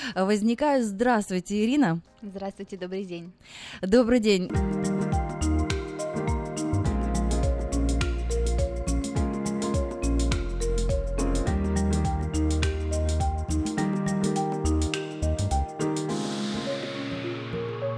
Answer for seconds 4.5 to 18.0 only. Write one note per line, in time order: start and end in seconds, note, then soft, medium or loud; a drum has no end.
4.50 4.53 D#3 medium
4.50 4.95 D#3 loud
4.50 4.54 G3 medium
4.50 4.96 G3 medium
4.50 4.54 A#3 medium
4.50 4.55 D#4 medium
4.50 16.10 F4 medium
4.50 4.55 G4 medium
4.50 16.10 F5 medium
4.54 4.83 G3 medium
4.54 4.96 A#3 medium
4.54 4.96 D#4 medium
4.54 4.96 G4 loud
4.54 kick loud
4.54 low conga medium
4.54 shaker soft
4.71 high bongo medium
4.71 shaker soft
4.83 4.99 G3 medium
4.83 low conga loud
4.83 shaker medium
4.98 6.11 D#3 medium
4.98 6.12 G3 medium
4.98 6.12 A#3 medium
4.98 6.13 D#4 medium
4.98 high conga medium
4.98 shaker soft
5.02 6.13 G4 medium
5.12 5.40 G5 loud
5.12 kick loud
5.12 shaker soft
5.29 high bongo medium
5.29 shaker soft
5.41 5.63 D#2 medium
5.41 5.69 D#4 medium
5.41 shaker medium
5.59 shaker soft
5.70 5.98 G4 medium
5.70 finger snap medium
5.70 kick medium
5.70 shaker soft
5.88 shaker soft
5.99 6.08 D#5 medium
5.99 shaker medium
6.14 6.82 D#3 medium
6.14 6.82 G3 medium
6.14 6.82 A#3 medium
6.14 6.83 D#4 medium
6.14 6.84 G4 medium
6.14 high conga medium
6.14 shaker soft
6.28 6.55 A#3 medium
6.28 kick loud
6.28 shaker soft
6.45 shaker soft
6.56 6.84 D#4 medium
6.56 high conga soft
6.56 shaker medium
6.73 6.82 G2 medium
6.73 shaker soft
6.84 7.66 A#1 medium
6.84 7.26 C#3 loud
6.84 7.26 G#3 medium
6.84 7.13 G#3 medium
6.84 7.27 A#3 medium
6.84 7.27 C4 medium
6.84 7.27 F4 loud
6.84 kick medium
6.84 open hi-hat soft
6.84 low conga medium
6.84 shaker soft
7.01 high bongo medium
7.01 shaker soft
7.14 7.30 G#3 medium
7.14 low conga medium
7.14 shaker medium
7.29 9.12 C#3 medium
7.29 9.13 G#3 medium
7.29 9.13 A#3 medium
7.29 9.14 F4 medium
7.29 open hi-hat medium
7.29 high conga medium
7.29 shaker soft
7.43 7.71 C#5 medium
7.43 kick loud
7.43 open hi-hat soft
7.43 shaker soft
7.59 high bongo medium
7.59 shaker soft
7.72 8.82 A#1 loud
7.72 8.00 C#4 medium
7.72 shaker medium
7.89 open hi-hat medium
7.89 shaker soft
8.01 8.29 F4 loud
8.01 finger snap medium
8.01 kick loud
8.01 open hi-hat soft
8.01 shaker soft
8.18 shaker soft
8.30 8.39 A#4 medium
8.30 shaker medium
8.46 open hi-hat medium
8.46 high bongo soft
8.46 shaker soft
8.58 8.74 C#5 medium
8.58 kick loud
8.58 open hi-hat soft
8.58 shaker soft
8.76 shaker soft
8.87 8.99 A#1 medium
8.87 9.15 C#4 medium
8.87 low conga loud
8.87 shaker medium
9.04 open hi-hat medium
9.04 high conga medium
9.04 shaker soft
9.15 9.57 C#3 loud
9.15 9.57 G#3 medium
9.15 9.44 G#3 medium
9.15 9.57 A#3 medium
9.15 9.58 F4 loud
9.15 kick medium
9.15 open hi-hat soft
9.15 low conga medium
9.15 shaker soft
9.33 high bongo medium
9.33 shaker soft
9.45 9.61 G#3 medium
9.45 low conga medium
9.45 shaker medium
9.59 11.14 C#3 medium
9.59 11.14 G#3 medium
9.59 11.15 A#3 medium
9.59 open hi-hat soft
9.59 high conga medium
9.59 shaker soft
9.63 11.16 F4 medium
9.74 10.02 C#5 medium
9.74 kick medium
9.74 open hi-hat soft
9.74 shaker soft
9.91 high bongo medium
9.91 shaker soft
10.02 10.33 A#1 loud
10.02 10.30 C#4 medium
10.02 shaker medium
10.19 open hi-hat medium
10.19 shaker soft
10.31 11.41 F1 medium
10.31 10.59 F4 loud
10.31 finger snap medium
10.31 kick medium
10.31 open hi-hat soft
10.31 shaker soft
10.49 shaker soft
10.60 10.70 A#4 medium
10.60 shaker medium
10.77 open hi-hat medium
10.77 high conga medium
10.77 shaker soft
10.89 11.05 C#5 loud
10.89 kick medium
10.89 open hi-hat soft
10.89 shaker soft
11.07 shaker soft
11.17 11.43 C#3 medium
11.17 11.44 G#3 medium
11.17 11.44 A#3 medium
11.17 11.44 C4 medium
11.17 11.46 C#4 medium
11.17 11.45 F4 loud
11.17 shaker medium
11.35 open hi-hat medium
11.35 shaker soft
11.46 12.28 D#2 loud
11.46 11.88 D#3 loud
11.46 11.88 G3 medium
11.46 11.75 G3 loud
11.46 11.88 A#3 medium
11.46 11.89 D#4 medium
11.46 11.89 G4 loud
11.46 kick medium
11.46 open hi-hat soft
11.46 low conga medium
11.46 shaker soft
11.64 high bongo medium
11.64 shaker soft
11.76 11.92 G3 medium
11.76 low conga medium
11.76 shaker medium
11.91 13.74 D#3 medium
11.91 13.74 G3 medium
11.91 13.75 A#3 medium
11.91 13.75 D#4 medium
11.91 13.76 G4 medium
11.91 open hi-hat medium
11.91 high conga medium
11.91 shaker soft
12.05 12.32 G5 medium
12.05 kick loud
12.05 open hi-hat soft
12.05 shaker soft
12.21 high bongo medium
12.21 shaker soft
12.34 13.43 D#2 loud
12.34 12.61 D#4 medium
12.34 shaker medium
12.51 open hi-hat medium
12.51 shaker soft
12.62 12.90 G4 medium
12.62 finger snap medium
12.62 kick medium
12.62 open hi-hat soft
12.62 shaker soft
12.80 shaker soft
12.91 13.01 D#5 medium
12.91 shaker medium
13.07 open hi-hat medium
13.07 high bongo soft
13.07 shaker soft
13.20 13.36 G5 loud
13.20 kick medium
13.20 open hi-hat soft
13.20 shaker soft
13.38 shaker soft
13.48 13.61 D#2 medium
13.48 13.77 D#4 medium
13.48 low conga medium
13.48 shaker medium
13.65 open hi-hat medium
13.65 high conga medium
13.65 shaker soft
13.77 14.19 D#3 loud
13.77 14.19 G3 medium
13.77 14.05 G3 loud
13.77 14.19 A#3 medium
13.77 14.20 D#4 medium
13.77 14.20 G4 loud
13.77 open hi-hat soft
13.77 low conga medium
13.77 shaker soft
13.93 high bongo medium
13.93 shaker soft
14.06 14.22 G3 medium
14.06 low conga medium
14.06 shaker medium
14.22 15.76 D#3 medium
14.22 15.77 G3 medium
14.22 15.77 A#3 medium
14.22 15.77 D#4 medium
14.22 15.78 G4 medium
14.22 open hi-hat medium
14.22 high conga medium
14.22 shaker soft
14.36 14.63 G5 loud
14.36 open hi-hat soft
14.36 shaker soft
14.52 high bongo medium
14.52 shaker soft
14.64 14.86 D#2 loud
14.64 14.92 D#4 medium
14.64 shaker medium
14.82 open hi-hat medium
14.82 shaker soft
14.94 15.21 G4 loud
14.94 finger snap medium
14.94 open hi-hat soft
14.94 shaker soft
15.11 shaker soft
15.22 15.34 D#2 loud
15.22 15.32 D#5 medium
15.22 shaker medium
15.39 15.48 G2 medium
15.39 open hi-hat medium
15.39 high conga medium
15.39 shaker soft
15.51 15.63 C#2 medium
15.51 15.67 G5 medium
15.51 open hi-hat soft
15.51 shaker soft
15.69 shaker soft
15.79 16.05 D#3 medium
15.79 16.06 G3 medium
15.79 16.06 A#3 medium
15.79 16.07 D#4 medium
15.79 16.06 D#4 medium
15.79 16.06 G4 loud
15.79 high conga soft
15.79 shaker medium
15.96 open hi-hat medium
15.96 shaker soft
16.07 17.98 A#2 medium
16.07 16.49 C#3 medium
16.07 16.50 G#3 medium
16.07 16.36 G#3 medium
16.07 16.50 A#3 medium
16.07 16.50 C4 medium
16.07 16.51 F4 loud
16.07 downlifter medium
16.25 high bongo medium
16.38 16.53 G#3 medium
16.38 17.98 G#4 medium
16.52 17.98 C#3 medium
16.52 17.98 G#3 medium
16.52 17.98 A#3 medium
16.52 high conga medium
16.56 17.98 F4 medium
16.56 17.98 C#6 medium
16.62 17.98 A#3 medium
16.67 16.94 C#5 medium
16.83 high bongo medium
16.95 17.23 C#4 medium
17.11 low conga medium
17.24 17.52 F4 medium
17.53 17.62 A#4 medium
17.53 low conga medium
17.69 high bongo soft
17.82 17.97 C#5 medium